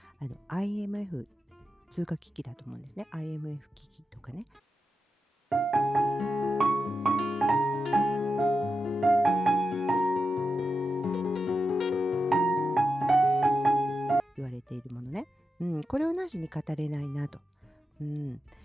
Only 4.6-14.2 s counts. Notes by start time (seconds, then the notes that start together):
5.52 F5
5.73 C#3 G#4 G#5
5.95 F4 G#5
6.19 G#3 C#4
6.42 F4
6.60 G#4 C#6
6.85 G#2
7.06 D#4 C#6
7.19 F4
7.41 G#5
7.49 C#3 G#4 A#5
7.73 D#4
7.85 F4
7.93 G#3 C#4 G#5
8.19 F4
8.38 G#4 F5
8.61 G#2
8.85 F4
9.03 F5
9.25 F#3 A#4 G#5
9.46 G#5
9.50 A#4
9.72 C#4 F#4
9.89 A#5
9.94 A#4
10.16 A#4
10.36 C#3
10.59 A#4
11.04 F#3 G#4
11.14 A#4
11.24 G#4
11.35 A#4
11.47 C#4 F#4
11.69 G#4
11.80 A#4
11.92 A#4
12.12 C#3
12.32 F3 A#5
12.56 D#3
12.77 C#3 G#5
13.01 C#4 G#5
13.09 F#5
13.23 G#4
13.43 G#4 G#5
13.65 G#4 G#5
13.88 G#4
14.09 C#4 F5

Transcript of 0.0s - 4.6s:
あの IMF 通貨危機だと思うんですね。IMF 危機とかね